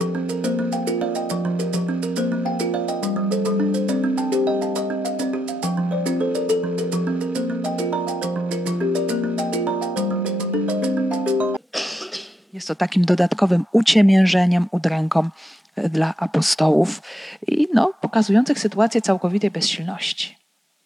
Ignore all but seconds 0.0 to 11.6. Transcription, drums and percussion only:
0, 0, Header, 1, 2, 480
1, 0, Start_track
1, 0, Key_signature, -2, "major"
1, 0, Tempo, 288878
1, 726, Time_signature, 12, 3, 24, 8
1, 19221, End_track
2, 0, Start_track
2, 0, Title_t, "Drums"
2, 7, Note_on_c, 9, 70, 70
2, 173, Note_off_c, 9, 70, 0
2, 485, Note_on_c, 9, 70, 63
2, 651, Note_off_c, 9, 70, 0
2, 734, Note_on_c, 9, 70, 70
2, 900, Note_off_c, 9, 70, 0
2, 1200, Note_on_c, 9, 70, 53
2, 1366, Note_off_c, 9, 70, 0
2, 1448, Note_on_c, 9, 70, 75
2, 1615, Note_off_c, 9, 70, 0
2, 1911, Note_on_c, 9, 70, 64
2, 2077, Note_off_c, 9, 70, 0
2, 2154, Note_on_c, 9, 70, 75
2, 2320, Note_off_c, 9, 70, 0
2, 2650, Note_on_c, 9, 70, 66
2, 2816, Note_off_c, 9, 70, 0
2, 2876, Note_on_c, 9, 70, 74
2, 3042, Note_off_c, 9, 70, 0
2, 3364, Note_on_c, 9, 70, 59
2, 3530, Note_off_c, 9, 70, 0
2, 3592, Note_on_c, 9, 70, 74
2, 3758, Note_off_c, 9, 70, 0
2, 4311, Note_on_c, 9, 70, 72
2, 4477, Note_off_c, 9, 70, 0
2, 4789, Note_on_c, 9, 70, 57
2, 4956, Note_off_c, 9, 70, 0
2, 5034, Note_on_c, 9, 70, 80
2, 5200, Note_off_c, 9, 70, 0
2, 5511, Note_on_c, 9, 70, 65
2, 5677, Note_off_c, 9, 70, 0
2, 5736, Note_on_c, 9, 70, 63
2, 5902, Note_off_c, 9, 70, 0
2, 6217, Note_on_c, 9, 70, 53
2, 6383, Note_off_c, 9, 70, 0
2, 6454, Note_on_c, 9, 70, 67
2, 6621, Note_off_c, 9, 70, 0
2, 6937, Note_on_c, 9, 70, 54
2, 7103, Note_off_c, 9, 70, 0
2, 7184, Note_on_c, 9, 70, 71
2, 7351, Note_off_c, 9, 70, 0
2, 7670, Note_on_c, 9, 70, 60
2, 7836, Note_off_c, 9, 70, 0
2, 7901, Note_on_c, 9, 70, 67
2, 8068, Note_off_c, 9, 70, 0
2, 8397, Note_on_c, 9, 70, 72
2, 8563, Note_off_c, 9, 70, 0
2, 8626, Note_on_c, 9, 70, 64
2, 8793, Note_off_c, 9, 70, 0
2, 9103, Note_on_c, 9, 70, 62
2, 9269, Note_off_c, 9, 70, 0
2, 9348, Note_on_c, 9, 70, 76
2, 9514, Note_off_c, 9, 70, 0
2, 10071, Note_on_c, 9, 70, 78
2, 10237, Note_off_c, 9, 70, 0
2, 10547, Note_on_c, 9, 70, 63
2, 10713, Note_off_c, 9, 70, 0
2, 10786, Note_on_c, 9, 70, 72
2, 10953, Note_off_c, 9, 70, 0
2, 11267, Note_on_c, 9, 70, 66
2, 11433, Note_off_c, 9, 70, 0
2, 11499, Note_on_c, 9, 70, 69
2, 11665, Note_off_c, 9, 70, 0
2, 11974, Note_on_c, 9, 70, 57
2, 12140, Note_off_c, 9, 70, 0
2, 12213, Note_on_c, 9, 70, 65
2, 12379, Note_off_c, 9, 70, 0
2, 12702, Note_on_c, 9, 70, 52
2, 12868, Note_off_c, 9, 70, 0
2, 12935, Note_on_c, 9, 70, 65
2, 13101, Note_off_c, 9, 70, 0
2, 13425, Note_on_c, 9, 70, 59
2, 13591, Note_off_c, 9, 70, 0
2, 13667, Note_on_c, 9, 70, 79
2, 13833, Note_off_c, 9, 70, 0
2, 14143, Note_on_c, 9, 70, 69
2, 14310, Note_off_c, 9, 70, 0
2, 14395, Note_on_c, 9, 70, 76
2, 14561, Note_off_c, 9, 70, 0
2, 14873, Note_on_c, 9, 70, 65
2, 15039, Note_off_c, 9, 70, 0
2, 15100, Note_on_c, 9, 70, 87
2, 15266, Note_off_c, 9, 70, 0
2, 15587, Note_on_c, 9, 70, 66
2, 15753, Note_off_c, 9, 70, 0
2, 15836, Note_on_c, 9, 70, 72
2, 16002, Note_off_c, 9, 70, 0
2, 16321, Note_on_c, 9, 70, 60
2, 16487, Note_off_c, 9, 70, 0
2, 16563, Note_on_c, 9, 70, 71
2, 16729, Note_off_c, 9, 70, 0
2, 17048, Note_on_c, 9, 70, 55
2, 17214, Note_off_c, 9, 70, 0
2, 17282, Note_on_c, 9, 70, 53
2, 17448, Note_off_c, 9, 70, 0
2, 17767, Note_on_c, 9, 70, 48
2, 17933, Note_off_c, 9, 70, 0
2, 18005, Note_on_c, 9, 70, 60
2, 18171, Note_off_c, 9, 70, 0
2, 18496, Note_on_c, 9, 70, 46
2, 18662, Note_off_c, 9, 70, 0
2, 18734, Note_on_c, 9, 70, 56
2, 18900, Note_off_c, 9, 70, 0
2, 19221, End_track
0, 0, End_of_file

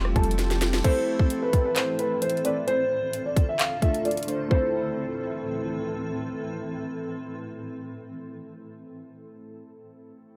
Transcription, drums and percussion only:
0, 0, Header, 1, 2, 480
1, 0, Start_track
1, 0, Key_signature, 0, "minor"
1, 0, Tempo, 458015
1, 886, Time_signature, 4, 2, 24, 8
1, 10857, End_track
2, 0, Start_track
2, 0, Title_t, "Drums"
2, 52, Note_on_c, 9, 37, 87
2, 157, Note_off_c, 9, 37, 0
2, 166, Note_on_c, 9, 36, 94
2, 166, Note_on_c, 9, 42, 42
2, 246, Note_off_c, 9, 42, 0
2, 246, Note_on_c, 9, 42, 55
2, 271, Note_off_c, 9, 36, 0
2, 325, Note_off_c, 9, 42, 0
2, 325, Note_on_c, 9, 42, 66
2, 405, Note_off_c, 9, 42, 0
2, 405, Note_on_c, 9, 38, 63
2, 405, Note_on_c, 9, 42, 74
2, 510, Note_off_c, 9, 38, 0
2, 510, Note_off_c, 9, 42, 0
2, 533, Note_on_c, 9, 38, 70
2, 533, Note_on_c, 9, 42, 45
2, 638, Note_off_c, 9, 38, 0
2, 638, Note_off_c, 9, 42, 0
2, 646, Note_on_c, 9, 38, 96
2, 646, Note_on_c, 9, 42, 69
2, 751, Note_off_c, 9, 38, 0
2, 751, Note_off_c, 9, 42, 0
2, 773, Note_on_c, 9, 38, 103
2, 878, Note_off_c, 9, 38, 0
2, 885, Note_on_c, 9, 42, 65
2, 885, Note_on_c, 9, 49, 89
2, 886, Note_on_c, 9, 36, 107
2, 989, Note_off_c, 9, 49, 0
2, 990, Note_off_c, 9, 36, 0
2, 990, Note_off_c, 9, 42, 0
2, 1252, Note_on_c, 9, 36, 91
2, 1357, Note_off_c, 9, 36, 0
2, 1364, Note_on_c, 9, 42, 72
2, 1469, Note_off_c, 9, 42, 0
2, 1605, Note_on_c, 9, 36, 90
2, 1606, Note_on_c, 9, 42, 72
2, 1710, Note_off_c, 9, 36, 0
2, 1711, Note_off_c, 9, 42, 0
2, 1844, Note_on_c, 9, 42, 79
2, 1845, Note_on_c, 9, 39, 118
2, 1949, Note_off_c, 9, 42, 0
2, 1950, Note_off_c, 9, 39, 0
2, 2084, Note_on_c, 9, 42, 61
2, 2189, Note_off_c, 9, 42, 0
2, 2325, Note_on_c, 9, 42, 71
2, 2406, Note_off_c, 9, 42, 0
2, 2406, Note_on_c, 9, 42, 56
2, 2486, Note_off_c, 9, 42, 0
2, 2486, Note_on_c, 9, 42, 40
2, 2565, Note_off_c, 9, 42, 0
2, 2565, Note_on_c, 9, 42, 66
2, 2670, Note_off_c, 9, 42, 0
2, 2805, Note_on_c, 9, 42, 61
2, 2910, Note_off_c, 9, 42, 0
2, 3284, Note_on_c, 9, 42, 71
2, 3389, Note_off_c, 9, 42, 0
2, 3526, Note_on_c, 9, 36, 93
2, 3528, Note_on_c, 9, 42, 71
2, 3631, Note_off_c, 9, 36, 0
2, 3633, Note_off_c, 9, 42, 0
2, 3766, Note_on_c, 9, 42, 81
2, 3767, Note_on_c, 9, 39, 116
2, 3871, Note_off_c, 9, 42, 0
2, 3872, Note_off_c, 9, 39, 0
2, 4006, Note_on_c, 9, 36, 87
2, 4006, Note_on_c, 9, 42, 52
2, 4111, Note_off_c, 9, 36, 0
2, 4111, Note_off_c, 9, 42, 0
2, 4134, Note_on_c, 9, 42, 53
2, 4239, Note_off_c, 9, 42, 0
2, 4246, Note_on_c, 9, 42, 44
2, 4309, Note_off_c, 9, 42, 0
2, 4309, Note_on_c, 9, 42, 51
2, 4374, Note_off_c, 9, 42, 0
2, 4374, Note_on_c, 9, 42, 62
2, 4430, Note_off_c, 9, 42, 0
2, 4430, Note_on_c, 9, 42, 70
2, 4488, Note_off_c, 9, 42, 0
2, 4488, Note_on_c, 9, 42, 67
2, 4592, Note_off_c, 9, 42, 0
2, 4726, Note_on_c, 9, 36, 95
2, 4831, Note_off_c, 9, 36, 0
2, 10857, End_track
0, 0, End_of_file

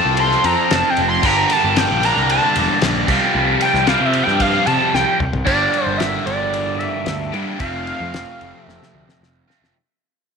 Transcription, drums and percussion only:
0, 0, Header, 1, 2, 480
1, 0, Start_track
1, 0, Tempo, 527704
1, 1122, Time_signature, 4, 2, 24, 8
1, 4966, Tempo, 537634
1, 9347, End_track
2, 0, Start_track
2, 0, Title_t, "Drums"
2, 154, Note_on_c, 9, 51, 110
2, 245, Note_off_c, 9, 51, 0
2, 284, Note_on_c, 9, 38, 36
2, 375, Note_off_c, 9, 38, 0
2, 401, Note_on_c, 9, 51, 86
2, 492, Note_off_c, 9, 51, 0
2, 642, Note_on_c, 9, 51, 114
2, 648, Note_on_c, 9, 38, 117
2, 733, Note_off_c, 9, 51, 0
2, 739, Note_off_c, 9, 38, 0
2, 879, Note_on_c, 9, 51, 78
2, 970, Note_off_c, 9, 51, 0
2, 1117, Note_on_c, 9, 49, 113
2, 1122, Note_on_c, 9, 36, 120
2, 1208, Note_off_c, 9, 49, 0
2, 1212, Note_off_c, 9, 36, 0
2, 1361, Note_on_c, 9, 51, 87
2, 1452, Note_off_c, 9, 51, 0
2, 1603, Note_on_c, 9, 51, 123
2, 1610, Note_on_c, 9, 38, 127
2, 1694, Note_off_c, 9, 51, 0
2, 1701, Note_off_c, 9, 38, 0
2, 1847, Note_on_c, 9, 51, 89
2, 1854, Note_on_c, 9, 38, 38
2, 1938, Note_off_c, 9, 51, 0
2, 1945, Note_off_c, 9, 38, 0
2, 2087, Note_on_c, 9, 51, 124
2, 2178, Note_off_c, 9, 51, 0
2, 2325, Note_on_c, 9, 51, 87
2, 2416, Note_off_c, 9, 51, 0
2, 2561, Note_on_c, 9, 51, 114
2, 2567, Note_on_c, 9, 38, 116
2, 2652, Note_off_c, 9, 51, 0
2, 2658, Note_off_c, 9, 38, 0
2, 2803, Note_on_c, 9, 49, 102
2, 2804, Note_on_c, 9, 36, 107
2, 2894, Note_off_c, 9, 49, 0
2, 2895, Note_off_c, 9, 36, 0
2, 3281, Note_on_c, 9, 51, 81
2, 3372, Note_off_c, 9, 51, 0
2, 3407, Note_on_c, 9, 38, 37
2, 3498, Note_off_c, 9, 38, 0
2, 3519, Note_on_c, 9, 51, 105
2, 3525, Note_on_c, 9, 38, 124
2, 3610, Note_off_c, 9, 51, 0
2, 3616, Note_off_c, 9, 38, 0
2, 3761, Note_on_c, 9, 51, 73
2, 3852, Note_off_c, 9, 51, 0
2, 3890, Note_on_c, 9, 38, 39
2, 3981, Note_off_c, 9, 38, 0
2, 4002, Note_on_c, 9, 51, 111
2, 4003, Note_on_c, 9, 36, 86
2, 4093, Note_off_c, 9, 51, 0
2, 4094, Note_off_c, 9, 36, 0
2, 4245, Note_on_c, 9, 51, 82
2, 4336, Note_off_c, 9, 51, 0
2, 4500, Note_on_c, 9, 38, 69
2, 4591, Note_off_c, 9, 38, 0
2, 4732, Note_on_c, 9, 45, 96
2, 4823, Note_off_c, 9, 45, 0
2, 4852, Note_on_c, 9, 43, 100
2, 4943, Note_off_c, 9, 43, 0
2, 4972, Note_on_c, 9, 57, 89
2, 4973, Note_on_c, 9, 36, 104
2, 5062, Note_off_c, 9, 36, 0
2, 5062, Note_off_c, 9, 57, 0
2, 5213, Note_on_c, 9, 51, 61
2, 5302, Note_off_c, 9, 51, 0
2, 5448, Note_on_c, 9, 51, 80
2, 5454, Note_on_c, 9, 38, 96
2, 5537, Note_off_c, 9, 51, 0
2, 5544, Note_off_c, 9, 38, 0
2, 5688, Note_on_c, 9, 51, 60
2, 5777, Note_off_c, 9, 51, 0
2, 5927, Note_on_c, 9, 51, 78
2, 6016, Note_off_c, 9, 51, 0
2, 6167, Note_on_c, 9, 51, 56
2, 6256, Note_off_c, 9, 51, 0
2, 6395, Note_on_c, 9, 51, 73
2, 6402, Note_on_c, 9, 38, 102
2, 6485, Note_off_c, 9, 51, 0
2, 6491, Note_off_c, 9, 38, 0
2, 6643, Note_on_c, 9, 51, 49
2, 6732, Note_off_c, 9, 51, 0
2, 6875, Note_on_c, 9, 51, 72
2, 6878, Note_on_c, 9, 36, 98
2, 6964, Note_off_c, 9, 51, 0
2, 6968, Note_off_c, 9, 36, 0
2, 7118, Note_on_c, 9, 51, 50
2, 7207, Note_off_c, 9, 51, 0
2, 7358, Note_on_c, 9, 51, 68
2, 7364, Note_on_c, 9, 38, 95
2, 7447, Note_off_c, 9, 51, 0
2, 7453, Note_off_c, 9, 38, 0
2, 7600, Note_on_c, 9, 51, 47
2, 7689, Note_off_c, 9, 51, 0
2, 7849, Note_on_c, 9, 38, 50
2, 7939, Note_off_c, 9, 38, 0
2, 7973, Note_on_c, 9, 38, 45
2, 8062, Note_off_c, 9, 38, 0
2, 8206, Note_on_c, 9, 38, 52
2, 8295, Note_off_c, 9, 38, 0
2, 8333, Note_on_c, 9, 38, 60
2, 8423, Note_off_c, 9, 38, 0
2, 8574, Note_on_c, 9, 38, 68
2, 8663, Note_off_c, 9, 38, 0
2, 8697, Note_on_c, 9, 38, 66
2, 8786, Note_off_c, 9, 38, 0
2, 9347, End_track
0, 0, End_of_file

